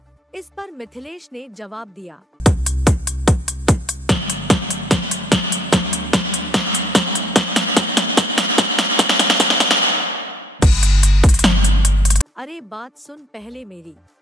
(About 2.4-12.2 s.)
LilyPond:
<<
  \new Staff \with { instrumentName = "808-style bass" } { \clef bass \time 4/4 \key bes \lydian \tempo 4 = 147 c,1 | g,,1 | d,1 | bes,,1 |
c,2 r2 | g,,1 | }
  \new DrumStaff \with { instrumentName = "Drums" } \drummode { \time 4/4 <hh bd>8 hh8 <hh bd>8 hh8 <hh bd>8 hh8 <hh bd>8 hh8 | <hh bd sn>8 hh8 <hh bd sn>8 hh8 <hh bd sn>8 hh8 <hh bd sn>8 hh8 | <hh bd sn>8 hh8 <hh bd sn>8 hh8 <hh bd sn>8 hh8 <hh bd sn>8 hh8 | <hh bd sn>8 <hh sn>8 <hh bd sn>8 <hh sn>8 <hh bd sn>8 <hh sn>8 <hh bd sn>8 <hh sn>8 |
<hh bd sn>16 sn16 <hh sn>16 sn16 <hh bd sn>16 sn16 <hh sn>16 sn16 r4 r4 | <cymc hh bd>8 hh8 hh8 <hh bd>32 hh32 hh32 hh32 <hh sn>8 hh8 hh8 hh32 hh32 hh16 | }
>>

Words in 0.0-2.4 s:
इस पर मिथिलेश ने जवाब दिया,